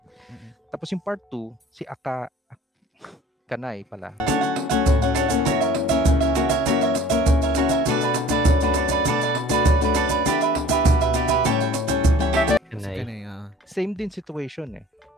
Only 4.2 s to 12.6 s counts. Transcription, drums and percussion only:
4.28 pandeiro, shaker, surdo
4.43 pandeiro, shaker
4.56 pandeiro
4.70 pandeiro, shaker, surdo
4.86 pandeiro, shaker, surdo
5.02 pandeiro, shaker
5.16 pandeiro, shaker
5.30 pandeiro, shaker, surdo
5.46 pandeiro, shaker, surdo
5.61 pandeiro, shaker
5.75 pandeiro
5.89 pandeiro, shaker, surdo
6.05 pandeiro, shaker, surdo
6.21 pandeiro, shaker
6.35 pandeiro, shaker
6.50 pandeiro, shaker, surdo
6.66 pandeiro, shaker, surdo
6.81 pandeiro, shaker
6.95 pandeiro, shaker
7.10 pandeiro, shaker, surdo
7.26 pandeiro, shaker, surdo
7.42 pandeiro, shaker
7.55 pandeiro, shaker
7.69 pandeiro, shaker, surdo
7.86 pandeiro, shaker, surdo
8.01 pandeiro, shaker
8.14 pandeiro, shaker
8.29 pandeiro, shaker, surdo
8.45 pandeiro, shaker, surdo
8.61 pandeiro, shaker
8.74 pandeiro, shaker
8.89 pandeiro, shaker, surdo
9.05 pandeiro, shaker, surdo
9.21 pandeiro, shaker
9.35 pandeiro
9.49 pandeiro, shaker, surdo
9.66 pandeiro, shaker, surdo
9.81 pandeiro, shaker
9.95 pandeiro, shaker
10.09 pandeiro, shaker, surdo
10.26 pandeiro, shaker, surdo
10.41 pandeiro, shaker
10.55 pandeiro, surdo
10.69 pandeiro, shaker, surdo
10.85 pandeiro, shaker, surdo
11.01 pandeiro, shaker
11.14 pandeiro, shaker
11.28 pandeiro, shaker, surdo
11.45 pandeiro, shaker, surdo
11.60 pandeiro, shaker
11.74 pandeiro, shaker
11.88 pandeiro, shaker, surdo
12.04 pandeiro, shaker, surdo
12.20 pandeiro, shaker
12.34 pandeiro
12.48 pandeiro, shaker, surdo

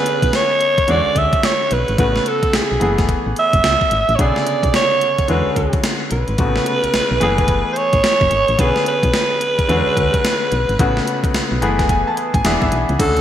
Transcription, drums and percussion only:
0.06 closed hi-hat
0.22 kick, closed hi-hat
0.33 snare, closed hi-hat
0.61 closed hi-hat
0.78 kick, closed hi-hat
0.88 closed hi-hat
1.16 kick, closed hi-hat
1.33 kick, closed hi-hat
1.43 snare, closed hi-hat
1.71 closed hi-hat
1.88 closed hi-hat
1.98 kick, closed hi-hat
2.16 snare
2.26 closed hi-hat
2.43 kick, closed hi-hat
2.53 snare, closed hi-hat
2.81 closed hi-hat
2.98 kick, snare, closed hi-hat
3.09 kick, closed hi-hat
3.36 closed hi-hat
3.53 kick, closed hi-hat
3.64 snare, closed hi-hat
3.81 kick
3.91 closed hi-hat
4.09 closed hi-hat
4.19 kick, closed hi-hat
4.36 snare
4.47 closed hi-hat
4.63 kick, closed hi-hat
4.74 snare, closed hi-hat
5.01 closed hi-hat
5.18 kick, closed hi-hat
5.28 closed hi-hat
5.56 kick, closed hi-hat
5.73 kick, closed hi-hat
5.84 snare, closed hi-hat
6.11 closed hi-hat
6.28 closed hi-hat
6.38 kick, closed hi-hat
6.56 snare
6.66 closed hi-hat
6.84 closed hi-hat
6.94 snare, closed hi-hat
7.21 closed hi-hat
7.38 kick, closed hi-hat
7.48 kick, closed hi-hat
7.76 closed hi-hat
7.93 kick, closed hi-hat
8.04 snare, closed hi-hat
8.21 kick
8.31 closed hi-hat
8.48 closed hi-hat
8.59 kick, closed hi-hat
8.76 snare
8.86 closed hi-hat
9.03 kick, closed hi-hat
9.14 snare, closed hi-hat
9.41 closed hi-hat
9.59 kick, closed hi-hat
9.69 closed hi-hat
9.97 kick, closed hi-hat
10.14 kick, closed hi-hat
10.25 snare, closed hi-hat
10.52 closed hi-hat
10.69 closed hi-hat
10.79 kick, closed hi-hat
10.97 snare
11.07 closed hi-hat
11.24 kick, closed hi-hat
11.34 snare, closed hi-hat
11.62 closed hi-hat
11.79 kick, snare, closed hi-hat
11.89 kick, closed hi-hat
12.17 closed hi-hat
12.34 kick, closed hi-hat
12.45 snare, closed hi-hat
12.62 kick
12.72 closed hi-hat
12.89 closed hi-hat
12.99 kick, closed hi-hat, crash
13.17 closed hi-hat

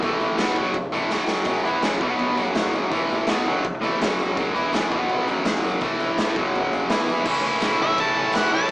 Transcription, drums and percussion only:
0.03 kick, floor tom, tambourine
0.20 floor tom, tambourine
0.38 snare, floor tom, tambourine
0.56 kick, floor tom, tambourine
0.74 kick, floor tom, tambourine
0.92 floor tom, tambourine
1.10 snare, tambourine
1.28 snare, tambourine
1.45 kick, floor tom, tambourine, splash
1.64 floor tom, tambourine
1.82 snare, floor tom, tambourine
2.01 kick, floor tom, tambourine
2.19 floor tom
2.37 floor tom, tambourine
2.54 snare, floor tom, tambourine
2.73 floor tom, tambourine
2.91 kick, floor tom, tambourine
3.09 floor tom, tambourine
3.27 snare, floor tom, tambourine
3.46 floor tom, tambourine
3.65 kick, floor tom
3.83 floor tom, tambourine
4.01 snare, floor tom, tambourine
4.20 floor tom, tambourine
4.37 kick, floor tom, tambourine
4.56 floor tom, tambourine
4.73 snare, floor tom, tambourine
4.91 kick, floor tom, tambourine
5.09 floor tom
5.28 floor tom, tambourine
5.45 snare, floor tom, tambourine
5.64 floor tom, tambourine
5.81 kick, floor tom, tambourine
6.00 floor tom, tambourine
6.18 snare, floor tom, tambourine
6.36 kick, floor tom, tambourine
6.55 floor tom, tambourine
6.73 floor tom, tambourine
6.90 snare, floor tom, tambourine
7.08 floor tom, tambourine
7.25 kick, crash
7.61 kick, snare, tambourine, crash
7.98 kick, crash
8.32 kick, snare, tambourine, crash

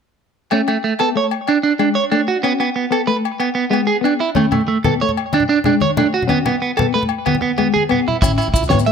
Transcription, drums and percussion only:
0.51 low agogo
0.68 low agogo
0.99 low agogo
1.31 low agogo
1.48 low agogo
1.79 low agogo
2.12 low agogo
2.44 low agogo
2.60 low agogo
2.92 low agogo
3.25 low agogo
3.40 low agogo
3.73 low agogo
4.05 low agogo
4.35 high conga, low conga, low agogo
4.44 low conga
4.52 low conga, low agogo
4.61 low conga
4.84 high conga, low conga, low agogo
5.00 low conga
5.09 low conga
5.17 low agogo
5.33 high conga, low agogo
5.40 low conga
5.64 low conga, low agogo
5.81 high conga
5.97 low conga, low agogo
6.22 low conga
6.29 high conga, low conga, low agogo
6.38 low conga
6.46 low conga, low agogo
6.77 high conga, low conga, low agogo
7.03 low conga
7.09 low conga, low agogo
7.26 high conga, low agogo
7.35 low conga
7.42 high conga
7.58 high conga, low agogo
7.76 high conga
7.89 low conga, low agogo
8.08 low conga
8.22 kick, closed hi-hat, high conga, low conga, low agogo, maracas
8.33 low conga
8.38 closed hi-hat, low agogo, maracas
8.54 kick, closed hi-hat, maracas
8.63 low conga, maracas
8.70 snare, closed hi-hat, high conga, low agogo
8.79 low conga, maracas
8.86 closed hi-hat

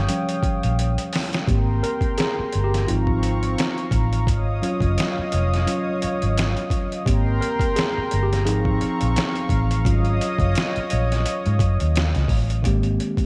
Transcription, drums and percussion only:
0.09 closed hi-hat
0.29 closed hi-hat
0.43 kick, closed hi-hat
0.63 closed hi-hat
0.79 closed hi-hat
0.98 closed hi-hat
1.13 snare, open hi-hat
1.33 snare, closed hi-hat
1.48 kick, closed hi-hat
1.84 closed hi-hat
2.01 kick, closed hi-hat
2.18 snare, closed hi-hat
2.53 closed hi-hat
2.74 snare, closed hi-hat
2.88 closed hi-hat
3.07 kick
3.23 closed hi-hat
3.43 closed hi-hat
3.58 snare, closed hi-hat
3.78 closed hi-hat
3.91 kick, closed hi-hat
4.13 closed hi-hat
4.27 kick, closed hi-hat
4.63 closed hi-hat
4.80 kick, closed hi-hat
4.98 snare, closed hi-hat
5.32 closed hi-hat
5.54 snare, closed hi-hat
5.67 closed hi-hat
6.02 closed hi-hat
6.22 closed hi-hat
6.38 snare, closed hi-hat
6.57 closed hi-hat
6.70 kick, closed hi-hat
6.92 closed hi-hat
7.06 kick, closed hi-hat
7.42 closed hi-hat
7.59 kick, closed hi-hat
7.76 snare, closed hi-hat
8.11 closed hi-hat
8.33 snare, closed hi-hat
8.47 closed hi-hat
8.65 kick
8.81 closed hi-hat
9.01 closed hi-hat
9.16 snare, closed hi-hat
9.36 closed hi-hat
9.49 kick, closed hi-hat
9.71 closed hi-hat
9.85 kick, closed hi-hat
10.05 closed hi-hat
10.21 closed hi-hat
10.39 kick, closed hi-hat
10.55 snare, closed hi-hat
10.76 closed hi-hat
10.90 closed hi-hat
11.12 snare, closed hi-hat
11.26 closed hi-hat
11.46 closed hi-hat
11.59 kick, closed hi-hat
11.80 closed hi-hat
11.96 snare, closed hi-hat
12.15 snare, closed hi-hat
12.28 kick, open hi-hat
12.50 closed hi-hat
12.64 kick, closed hi-hat
12.83 closed hi-hat
13.00 closed hi-hat
13.17 kick, closed hi-hat

